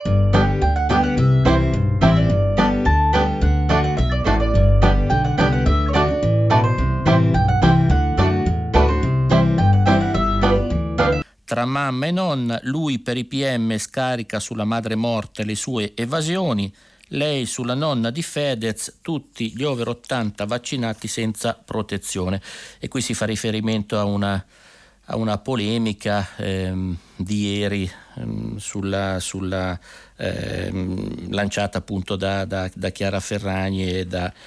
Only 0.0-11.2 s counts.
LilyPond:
<<
  \new Staff \with { instrumentName = "Mandolin" } { \time 4/4 \key g \major \tempo 4 = 214 d''2 g''8 fis''8 g''8 fis''8 | e''4 c''2 e''8 d''8~ | d''2 a''4 g''4 | fis''4. fis''8 e''8 d''8 c''8 d''8~ |
d''2 g''8 fis''8 g''8 fis''8 | e''8. cis''16 d''2 b'8 c''8~ | c''2 g''8 fis''8 g''4 | fis''2. b'8 c''8~ |
c''2 g''8 fis''8 g''8 fis''8 | e''4 d''2 f''8 e''8 | }
  \new Staff \with { instrumentName = "Mandolin" } { \time 4/4 \key g \major r4 <b g' d'' g''>8 r4. <b g' d'' g''>8 r8 | r4 <c' e' c'' g''>8 r4. <c' e' c'' g''>8 r8 | r4 <b g' d'' a''>8 r4. <b g' d'' a''>8 r8 | r4 <a fis' d'' a''>8 r4. <a fis' d'' a''>8 r8 |
r4 <b g' d'' g''>8 r4. <b g' d'' g''>8 r8 | r4 <a fis' d'' a''>8 r4. <a fis' d'' a''>8 r8 | r4 <c' e' c'' g''>8 r4. <c' e' c'' g''>8 r8 | r4 <a fis' d'' a''>8 r4. <a fis' d'' a''>8 r8 |
r4 <c' e' c'' g''>8 r4. <c' e' c'' g''>8 r8 | r4 <b f' b' g''>8 r4. <b f' b' g''>8 r8 | }
  \new Staff \with { instrumentName = "Five-string banjo" } { \time 4/4 \key g \major r4 <g b d'>8 r4. <g b d'>8 r8 | r4 <g c' e'>8 r4. <g c' e'>8 r8 | r4 <g b d'>8 r4. <g b d'>8 r8 | r4 <a d'>8 r4. <a d'>8 r8 |
r4 <g b d'>8 r4. <g b d'>8 r8 | r4 <a d'>8 r4. <a d'>8 r8 | r4 <g c' e'>8 r4. <g c' e'>8 r8 | r4 <a d'>8 r4. <a d'>8 r8 |
r4 <g c' e'>8 r4. <g c' e'>8 r8 | r4 <g b d'>8 r4. <g b d'>8 r8 | }
  \new Staff \with { instrumentName = "Steel-string acoustic guitar" } { \clef bass \time 4/4 \key g \major << { r4 <d g b g'>4 r4 <d g b g'>4 | r4 <e g c' e'>4 r4 <e g c' e'>4 | r4 <d g b g'>4 r4 <d g b g'>4 | r4 <d a d' fis'>4 r2 |
r4 <d g b g'>4 r4 <d g b g'>4 | r4 <d a d' fis'>8 <d' fis'>8 r2 | r4 <e g c' e'>4 r4 <e g c' e'>4 | r4 <d a d' fis'>4 r4 <d a d' fis'>8 <d' fis'>8 |
r4 <e g c' e'>4 r4 <e g c' e'>4 | r4 <g b f'>8 <b f'>8 r2 | } \\ { g,2 d2 | c2 g,2 | g,2 d2 | d2 b,4 a,4 |
g,2 d2 | d2 e4 b,4 | c2 g,2 | d2 a,2 |
c2 g,2 | g2 e4 d4 | } >> }
  \new Staff \with { instrumentName = "Upright bass" } { \clef bass \time 4/4 \key g \major g,,2 d,2 | c,4 c,4 b,,4 a,,4 | g,,2 d,2 | d,2 b,,4 a,,4 |
g,,2 b,,4 c,4 | d,2 a,,2 | c,4 a,,4 b,,4 c,4 | d,4 fis,4 e,4 d,4 |
c,2 g,,2 | g,,2 d,2 | }
>>